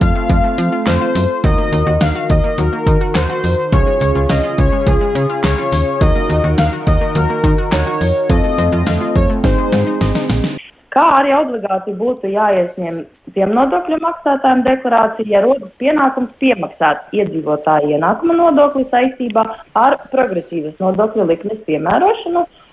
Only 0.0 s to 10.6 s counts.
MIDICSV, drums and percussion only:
0, 0, Header, 1, 2, 480
1, 0, Start_track
1, 0, Tempo, 571429
1, 1209, Time_signature, 4, 2, 24, 8
1, 8884, End_track
2, 0, Start_track
2, 0, Title_t, "Drums"
2, 10, Note_on_c, 9, 42, 76
2, 11, Note_on_c, 9, 36, 90
2, 94, Note_off_c, 9, 42, 0
2, 95, Note_off_c, 9, 36, 0
2, 248, Note_on_c, 9, 36, 94
2, 248, Note_on_c, 9, 42, 79
2, 332, Note_off_c, 9, 36, 0
2, 332, Note_off_c, 9, 42, 0
2, 489, Note_on_c, 9, 42, 75
2, 573, Note_off_c, 9, 42, 0
2, 728, Note_on_c, 9, 38, 104
2, 728, Note_on_c, 9, 39, 88
2, 730, Note_on_c, 9, 42, 72
2, 812, Note_off_c, 9, 38, 0
2, 812, Note_off_c, 9, 39, 0
2, 814, Note_off_c, 9, 42, 0
2, 969, Note_on_c, 9, 46, 78
2, 1053, Note_off_c, 9, 46, 0
2, 1208, Note_on_c, 9, 42, 84
2, 1209, Note_on_c, 9, 36, 122
2, 1292, Note_off_c, 9, 42, 0
2, 1293, Note_off_c, 9, 36, 0
2, 1451, Note_on_c, 9, 42, 77
2, 1535, Note_off_c, 9, 42, 0
2, 1686, Note_on_c, 9, 42, 76
2, 1688, Note_on_c, 9, 38, 107
2, 1770, Note_off_c, 9, 42, 0
2, 1772, Note_off_c, 9, 38, 0
2, 1930, Note_on_c, 9, 42, 76
2, 1931, Note_on_c, 9, 36, 92
2, 2014, Note_off_c, 9, 42, 0
2, 2015, Note_off_c, 9, 36, 0
2, 2167, Note_on_c, 9, 42, 78
2, 2251, Note_off_c, 9, 42, 0
2, 2407, Note_on_c, 9, 36, 94
2, 2409, Note_on_c, 9, 42, 74
2, 2491, Note_off_c, 9, 36, 0
2, 2493, Note_off_c, 9, 42, 0
2, 2648, Note_on_c, 9, 38, 106
2, 2648, Note_on_c, 9, 39, 88
2, 2649, Note_on_c, 9, 42, 76
2, 2732, Note_off_c, 9, 38, 0
2, 2732, Note_off_c, 9, 39, 0
2, 2733, Note_off_c, 9, 42, 0
2, 2888, Note_on_c, 9, 46, 80
2, 2972, Note_off_c, 9, 46, 0
2, 3128, Note_on_c, 9, 42, 84
2, 3129, Note_on_c, 9, 36, 116
2, 3212, Note_off_c, 9, 42, 0
2, 3213, Note_off_c, 9, 36, 0
2, 3370, Note_on_c, 9, 42, 77
2, 3454, Note_off_c, 9, 42, 0
2, 3607, Note_on_c, 9, 42, 79
2, 3608, Note_on_c, 9, 38, 108
2, 3691, Note_off_c, 9, 42, 0
2, 3692, Note_off_c, 9, 38, 0
2, 3850, Note_on_c, 9, 42, 77
2, 3851, Note_on_c, 9, 36, 94
2, 3934, Note_off_c, 9, 42, 0
2, 3935, Note_off_c, 9, 36, 0
2, 4088, Note_on_c, 9, 36, 90
2, 4088, Note_on_c, 9, 42, 78
2, 4172, Note_off_c, 9, 36, 0
2, 4172, Note_off_c, 9, 42, 0
2, 4329, Note_on_c, 9, 42, 78
2, 4413, Note_off_c, 9, 42, 0
2, 4568, Note_on_c, 9, 38, 108
2, 4568, Note_on_c, 9, 39, 87
2, 4570, Note_on_c, 9, 42, 76
2, 4652, Note_off_c, 9, 38, 0
2, 4652, Note_off_c, 9, 39, 0
2, 4654, Note_off_c, 9, 42, 0
2, 4809, Note_on_c, 9, 46, 77
2, 4893, Note_off_c, 9, 46, 0
2, 5049, Note_on_c, 9, 36, 121
2, 5049, Note_on_c, 9, 42, 84
2, 5133, Note_off_c, 9, 36, 0
2, 5133, Note_off_c, 9, 42, 0
2, 5292, Note_on_c, 9, 42, 77
2, 5376, Note_off_c, 9, 42, 0
2, 5526, Note_on_c, 9, 42, 74
2, 5528, Note_on_c, 9, 38, 106
2, 5610, Note_off_c, 9, 42, 0
2, 5612, Note_off_c, 9, 38, 0
2, 5770, Note_on_c, 9, 42, 76
2, 5771, Note_on_c, 9, 36, 93
2, 5854, Note_off_c, 9, 42, 0
2, 5855, Note_off_c, 9, 36, 0
2, 6008, Note_on_c, 9, 42, 77
2, 6092, Note_off_c, 9, 42, 0
2, 6247, Note_on_c, 9, 36, 94
2, 6249, Note_on_c, 9, 42, 76
2, 6331, Note_off_c, 9, 36, 0
2, 6333, Note_off_c, 9, 42, 0
2, 6487, Note_on_c, 9, 38, 107
2, 6487, Note_on_c, 9, 39, 85
2, 6489, Note_on_c, 9, 42, 78
2, 6571, Note_off_c, 9, 38, 0
2, 6571, Note_off_c, 9, 39, 0
2, 6573, Note_off_c, 9, 42, 0
2, 6728, Note_on_c, 9, 46, 80
2, 6812, Note_off_c, 9, 46, 0
2, 6969, Note_on_c, 9, 36, 120
2, 6969, Note_on_c, 9, 42, 82
2, 7053, Note_off_c, 9, 36, 0
2, 7053, Note_off_c, 9, 42, 0
2, 7211, Note_on_c, 9, 42, 80
2, 7295, Note_off_c, 9, 42, 0
2, 7447, Note_on_c, 9, 42, 76
2, 7449, Note_on_c, 9, 38, 106
2, 7531, Note_off_c, 9, 42, 0
2, 7533, Note_off_c, 9, 38, 0
2, 7691, Note_on_c, 9, 42, 75
2, 7692, Note_on_c, 9, 36, 89
2, 7775, Note_off_c, 9, 42, 0
2, 7776, Note_off_c, 9, 36, 0
2, 7929, Note_on_c, 9, 36, 92
2, 7929, Note_on_c, 9, 42, 79
2, 7930, Note_on_c, 9, 38, 61
2, 8013, Note_off_c, 9, 36, 0
2, 8013, Note_off_c, 9, 42, 0
2, 8014, Note_off_c, 9, 38, 0
2, 8169, Note_on_c, 9, 38, 76
2, 8169, Note_on_c, 9, 42, 75
2, 8253, Note_off_c, 9, 38, 0
2, 8253, Note_off_c, 9, 42, 0
2, 8408, Note_on_c, 9, 38, 92
2, 8409, Note_on_c, 9, 42, 73
2, 8492, Note_off_c, 9, 38, 0
2, 8493, Note_off_c, 9, 42, 0
2, 8528, Note_on_c, 9, 38, 79
2, 8612, Note_off_c, 9, 38, 0
2, 8648, Note_on_c, 9, 46, 80
2, 8649, Note_on_c, 9, 38, 104
2, 8732, Note_off_c, 9, 46, 0
2, 8733, Note_off_c, 9, 38, 0
2, 8769, Note_on_c, 9, 38, 97
2, 8853, Note_off_c, 9, 38, 0
2, 8884, End_track
0, 0, End_of_file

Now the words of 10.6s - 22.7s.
Kā arī obligāti būtu jāiesņem tiem nodokļu maksātājiem deklarācija, ja rodas pienākums piemaksāt iedzīvotāju ienākuma nodokli saistībā ar progresīvas nodokļu likmes piemērošanu